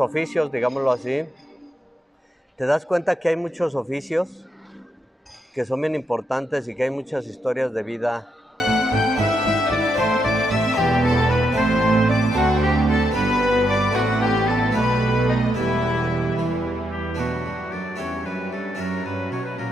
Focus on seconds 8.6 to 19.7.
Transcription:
Already playing: harpsichord C4 E4 A4, violin section F#5 F#6, oboe F#5
8.65 double bass section A1, cello section A2, harpsichord A2, viola section A3
8.80 viola section C4
8.91 double bass section A1, cello section A2, harpsichord A2, viola section A3, violin section G5 G6, oboe G5
9.07 viola section C4
9.15 double bass section G#1, cello section G#2, harpsichord D4 E4 B4, oboe E5, violin section E6
9.19 harpsichord G#2, viola section E4, violin section E5
9.33 viola section D4
9.45 double bass section G#1, cello section G#2, harpsichord G#2, viola section E4
9.59 viola section D4
9.71 double bass section G#1, cello section G#2, harpsichord G#2, viola section E4, violin section D5 D6, oboe D5
9.86 viola section D4
9.94 cello section A2, harpsichord C4 E4 A4, violin section C6
9.98 double bass section A1, harpsichord A2, viola section A3, oboe C5, violin section C5
10.13 viola section C4
10.24 double bass section A1, cello section A2, harpsichord A2, viola section A3, oboe D5, violin section D5 D6
10.40 viola section C4
10.50 double bass section A1, cello section A2, harpsichord A2, viola section A3, oboe E5, violin section E5 E6
10.66 viola section C4
10.73 cello section E2, harpsichord B3 E4 G4, violin section G5
10.77 double bass section E1, harpsichord E2, viola section B3, violin section G4, oboe G4
11.03 oboe A4, violin section A4 A5
11.30 violin section B4 B5, oboe B4
11.52 cello section A2, harpsichord C4 E4 A4, violin section C6
11.57 double bass section A1, harpsichord A2, viola section C4, violin section C5, oboe C5
12.08 violin section D5 D6, oboe D5
12.31 harpsichord C4 D4 A4, violin section F#4 F#5
12.36 double bass section D2, cello section D2, harpsichord D2, viola section C4, oboe F#4
12.61 violin section G4 G5, oboe G4
12.88 violin section A4 A5, oboe A4
13.11 harpsichord B3 D4 G4, violin section B4 B5
13.15 double bass section G1, cello section G2, harpsichord G2, viola section B3, oboe B4
13.68 violin section D5 D6, oboe D5
13.91 harpsichord A3 C4 F#4, violin section F#4
13.95 double bass section A1, cello section A2, harpsichord A2, viola section C4, oboe F#4, violin section F#5
14.21 violin section G4 G5, oboe G4
14.35 viola section B3
14.48 oboe A4, violin section A4 A5
14.71 harpsichord A3 B3 D#4, viola section A3, oboe B4
14.76 double bass section B1, harpsichord B2, cello section B2, violin section B4 B5
15.29 violin section D#4 D#5, oboe D#4
15.54 double bass section E1, cello section E2, harpsichord E2 B3 E4, viola section G3, oboe E4, violin section E4 E5
16.37 double bass section E2, cello section E3, harpsichord E3
16.91 oboe G4
17.15 harpsichord B3 D4 F#4, violin section F#5
17.19 harpsichord B2, cello section B2, viola section F#3, violin section D4, oboe F#4
17.45 cello section G2, harpsichord G2
17.72 harpsichord F#2, cello section F#2, oboe D5
17.96 cello section E2, harpsichord C#4 E4 G4, violin section C#4 E5, oboe C#5
18.00 harpsichord E2, viola section G3
18.25 cello section F#2, harpsichord F#2, oboe B4
18.52 cello section G2, harpsichord G2, oboe A4
18.75 cello section F#2, viola section F#3, harpsichord C#4 E4 F#4, violin section C#4 A#5
18.79 harpsichord F#2, oboe A#4
19.05 cello section G2, harpsichord G2, oboe B4
19.31 cello section B2, harpsichord B2, oboe C#5
19.46 oboe B4
19.57 cello section A#2, harpsichord A#2, viola section F#3, oboe A#4

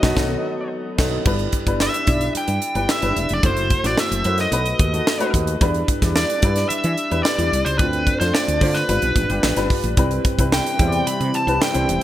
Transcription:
Already playing: analog synth pad D#3 F#3 A3 B3 F#4, grand piano F#3 B3 D#4 A4, lead electric guitar D#5
0.02 fretless electric bass B1, grand piano F#3 B3 D#4 A4, kick, snare
0.16 fretless electric bass B1, grand piano F#3 B3 D#4 A4, kick, snare
0.98 fretless electric bass B1, grand piano F#3 B3 D#4 A4, kick, snare, crash
1.25 fretless electric bass G1, grand piano G3 D4 E4 B4, kick, crash
1.39 closed hi-hat
1.52 kick, closed hi-hat
1.66 fretless electric bass G1, grand piano G3 D4 E4 B4, kick, closed hi-hat
1.80 lead electric guitar E5, snare
1.94 closed hi-hat
2.06 fretless electric bass B1, grand piano G3 D4 E4 D5, kick, closed hi-hat
2.21 closed hi-hat
2.35 lead electric guitar G5, muted fretless electric bass stroke, closed hi-hat
2.48 fretless electric bass G2, closed hi-hat
2.62 closed hi-hat
2.75 fretless electric bass G1, grand piano G3 D4 E4 B4, closed hi-hat
2.89 lead electric guitar E5, snare
3.02 fretless electric bass G1, grand piano G3 D4 E4 B4, closed hi-hat
3.16 fretless electric bass E1, closed hi-hat
3.29 fretless electric bass F1, closed hi-hat
3.34 lead electric guitar D5
3.43 fretless electric bass F#1, grand piano A3 E4 F#4 C5, lead electric guitar C5, kick, closed hi-hat
3.57 closed hi-hat
3.70 kick, closed hi-hat
3.83 fretless electric bass A1, grand piano A3 E4 F#4 C5, lead electric guitar D5, snare, closed hi-hat
3.98 lead electric guitar E5, snare
4.11 fretless electric bass F#1, closed hi-hat
4.24 fretless electric bass F#2, grand piano A3 E4 F#4 C5, closed hi-hat
4.38 lead electric guitar D#5, snare, closed hi-hat
4.52 fretless electric bass B1, grand piano A3 D#4 F#4 B4, closed hi-hat
4.66 closed hi-hat
4.79 fretless electric bass D#2, kick, closed hi-hat
4.93 grand piano A3 D#4 F#4 A4, closed hi-hat
5.07 snare
5.19 grand piano A3 D#4 F#4 B4, closed hi-hat
5.34 fretless electric bass D#2, kick, closed hi-hat
5.47 closed hi-hat
5.61 fretless electric bass E2, grand piano G3 D4 E4 B4, kick, closed hi-hat
5.74 closed hi-hat
5.88 kick, closed hi-hat
6.02 fretless electric bass E2, grand piano G3 D4 E4 D5, kick, snare, closed hi-hat
6.16 lead electric guitar D5, snare
6.30 closed hi-hat
6.42 fretless electric bass G2, grand piano G3 D4 E4 B4, kick, closed hi-hat
6.56 snare, closed hi-hat
6.69 lead electric guitar E5, muted fretless electric bass stroke, closed hi-hat
6.84 fretless electric bass E3, closed hi-hat
6.97 closed hi-hat
7.10 fretless electric bass E2, grand piano G3 D4 E4 B4, closed hi-hat
7.23 lead electric guitar D5, snare
7.38 fretless electric bass E2, grand piano G3 D4 E4 D5, closed hi-hat
7.52 fretless electric bass C2, closed hi-hat
7.65 fretless electric bass C#2, lead electric guitar C5, closed hi-hat
7.78 fretless electric bass D2, grand piano A3 C4 D4 F4, lead electric guitar B4, kick, closed hi-hat
7.93 closed hi-hat
8.07 kick, closed hi-hat
8.20 fretless electric bass F2, grand piano A3 D4 F4 C5, lead electric guitar C5, snare, closed hi-hat
8.34 lead electric guitar D5, snare
8.48 fretless electric bass D2, closed hi-hat
8.61 fretless electric bass D3, grand piano A3 D4 F4 C5, kick, open hi-hat
8.74 lead electric guitar B4, snare, closed hi-hat
8.88 fretless electric bass G1, grand piano G3 D4 F4 B4, closed hi-hat
9.02 fretless electric bass B1, closed hi-hat
9.16 fretless electric bass A1, kick, closed hi-hat
9.29 fretless electric bass G1, grand piano G3 D4 F4 G4, closed hi-hat
9.43 fretless electric bass A1, snare
9.56 fretless electric bass G1, grand piano G3 D4 F4 B4, snare, closed hi-hat
9.70 kick, open hi-hat
9.84 fretless electric bass A1, closed hi-hat
9.97 fretless electric bass C2, analog synth pad C3 E3 G3 C4 E4, grand piano G3 C4 E4 B4, kick, closed hi-hat
10.11 closed hi-hat
10.25 kick, closed hi-hat
10.39 fretless electric bass C2, grand piano G3 C4 E4 B4, kick, closed hi-hat
10.52 lead electric guitar G5, snare
10.67 closed hi-hat
10.79 fretless electric bass E2, grand piano G3 C4 E4 C5, kick, closed hi-hat
10.87 grand piano D5
10.92 closed hi-hat
11.07 lead electric guitar B5, muted fretless electric bass stroke, closed hi-hat
11.20 fretless electric bass C3, closed hi-hat
11.34 lead electric guitar A5, closed hi-hat
11.47 fretless electric bass C2, grand piano G3 C4 E4 B4, closed hi-hat
11.62 lead electric guitar G5, snare
11.73 fretless electric bass C2, grand piano G3 C4 E4 C5, closed hi-hat
11.89 fretless electric bass E1, closed hi-hat

